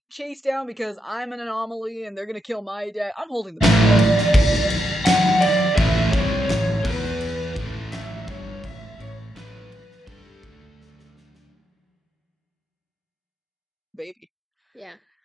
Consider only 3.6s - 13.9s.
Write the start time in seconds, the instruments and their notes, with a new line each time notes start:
Already playing: lead electric guitar E5
3.62 fingered electric bass A1, distorted electric guitar A2 E3 A3, snare, crash
3.90 lead electric guitar D5
3.99 crash
4.18 snare
4.34 kick, crash
4.54 snare
4.70 crash
5.05 lead electric guitar F#5, snare, crash
5.41 lead electric guitar D5, crash
5.76 fingered electric bass A1, distorted electric guitar A2 E3 A3, lead electric guitar E5, kick, crash
6.11 fingered electric bass C2, distorted electric guitar C3 G3 C4, lead electric guitar C#5, kick, crash
6.49 fingered electric bass A1, distorted electric guitar A2 E3, snare, crash
6.83 fingered electric bass E2, distorted electric guitar E3 B3 E4, lead electric guitar B4, kick, crash
7.04 snare
7.21 crash
7.56 fingered electric bass A1, distorted electric guitar A2 E3 A3, kick, crash
7.92 lead electric guitar E5, snare, crash
8.28 fingered electric bass G1, distorted electric guitar G2 D3 G3, lead electric guitar C#5, kick, crash
8.64 fingered electric bass A1, distorted electric guitar A2 E3, lead electric guitar E5, kick, crash
8.99 fingered electric bass A1, distorted electric guitar A2 E3, lead electric guitar C#5, crash
9.35 fingered electric bass A1, distorted electric guitar A2 E3 A3, lead electric guitar B4, snare, crash
9.72 crash
9.91 snare
10.07 fingered electric bass G2, distorted electric guitar G3 D4 G4, lead electric guitar A4, kick, crash
10.43 fingered electric bass D2, distorted electric guitar D3 A3 D4, kick, crash
10.82 snare
10.99 snare
11.17 snare
11.35 snare